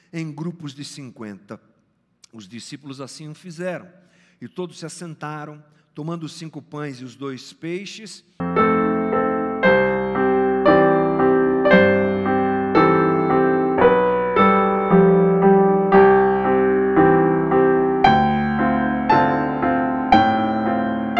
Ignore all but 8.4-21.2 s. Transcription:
8.40 9.68 F2 soft
8.40 8.55 C4 soft
8.40 8.55 A4 soft
8.40 8.58 C5 medium
8.56 9.08 A3 soft
8.56 9.09 C4 soft
8.56 9.11 A4 medium
9.12 9.61 C4 soft
9.12 9.61 A4 soft
9.63 10.15 C2 soft
9.63 10.67 C5 medium
10.15 10.63 C4 soft
10.15 10.64 G4 soft
10.66 11.16 E3 soft
10.66 11.16 C4 soft
10.66 11.16 G4 soft
10.66 11.64 D5 medium
11.19 11.68 C4 soft
11.19 11.68 G4 soft
11.65 11.72 D5 medium
11.71 12.23 G2 soft
11.71 12.76 C5 medium
12.25 12.73 C4 soft
12.25 12.73 G4 soft
12.75 13.25 E3 soft
12.75 13.26 C4 soft
12.75 13.26 G4 soft
12.75 13.83 A4 medium
13.30 13.80 C4 soft
13.30 13.80 G4 soft
13.78 14.33 B1 soft
13.78 14.36 B4 medium
14.36 14.87 G3 soft
14.36 14.87 G4 soft
14.36 15.94 A4 medium
14.90 15.39 F3 soft
14.90 15.39 G3 soft
14.90 15.39 G4 soft
15.42 15.90 G3 soft
15.42 15.90 G4 soft
15.92 16.44 C2 medium
15.92 16.44 G4 medium
16.44 16.94 C4 soft
16.44 16.94 G4 soft
16.96 17.48 E3 soft
16.96 17.48 C4 soft
16.96 17.48 G4 soft
17.51 18.03 C4 soft
17.51 18.03 G4 soft
18.04 18.58 D2 soft
18.04 19.11 G5 medium
18.59 19.07 C4 soft
18.59 19.08 F4 soft
19.09 19.58 D3 soft
19.09 19.58 C4 soft
19.09 19.59 F4 soft
19.09 20.12 A5 medium
19.62 20.10 C4 soft
19.62 20.10 F4 soft
20.12 20.64 A2 soft
20.12 21.18 G5 medium
20.66 21.15 C4 soft
20.66 21.15 F4 soft

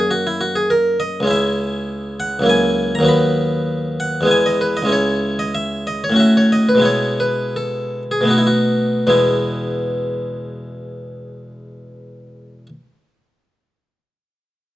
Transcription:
0.00 1.20 F#2 medium
0.00 1.21 A#3 soft
0.00 1.22 C#4 soft
0.00 0.11 G#4 medium
0.11 0.25 F#4 medium
0.27 0.41 E4 medium
0.41 0.55 F#4 medium
0.56 0.70 G#4 medium
0.70 1.00 A#4 medium
1.00 1.29 D#5 medium
1.20 2.38 C#2 medium
1.20 2.41 G#3 soft
1.25 2.42 C#4 soft
1.25 2.43 E4 soft
1.31 2.19 E5 medium
2.20 2.44 F#5 medium
2.39 3.01 C#2 medium
2.39 2.99 F#3 soft
2.39 3.03 A#3 soft
2.46 3.04 E4 soft
2.46 2.93 G#5 medium
2.95 4.21 D#2 medium
2.95 3.09 A#5 medium
3.00 4.22 F#3 soft
3.00 4.23 B3 soft
3.05 4.24 F#4 soft
3.05 3.99 B5 medium
4.00 4.30 F#5 medium
4.21 4.84 E2 soft
4.21 4.84 G#3 soft
4.25 4.86 B3 soft
4.25 4.87 E4 soft
4.31 4.45 G#5 medium
4.46 4.60 D#5 medium
4.61 4.76 B4 medium
4.77 4.91 D#5 medium
4.82 6.10 C#2 soft
4.82 6.11 G#3 soft
4.86 6.12 C#4 soft
4.86 6.13 E4 soft
4.92 5.38 C#5 medium
5.39 5.54 D#5 medium
5.55 5.86 E5 medium
5.87 6.03 D#5 medium
6.04 6.19 C#5 medium
6.10 6.78 A2 soft
6.10 6.79 A3 soft
6.14 6.80 C#4 soft
6.14 6.81 F#4 soft
6.20 6.35 E5 medium
6.37 6.52 C#5 medium
6.52 6.68 D#5 medium
6.69 6.85 B4 medium
6.75 8.20 B2 soft
6.75 8.21 G#3 soft
6.80 8.22 B3 soft
6.80 8.23 E4 soft
6.85 7.19 C#5 medium
7.20 7.55 B4 medium
7.56 8.02 A4 medium
8.11 8.29 G#4 soft
8.21 9.02 B2 soft
8.21 9.03 A3 soft
8.25 9.04 B3 soft
8.25 9.05 D#4 soft
8.30 8.38 F#4 soft
8.38 8.46 E4 soft
8.47 9.09 F#4 soft
9.07 12.66 E2 soft
9.07 12.66 B2 soft
9.07 12.67 G#3 soft
9.07 12.67 B3 soft
9.07 12.69 E4 soft

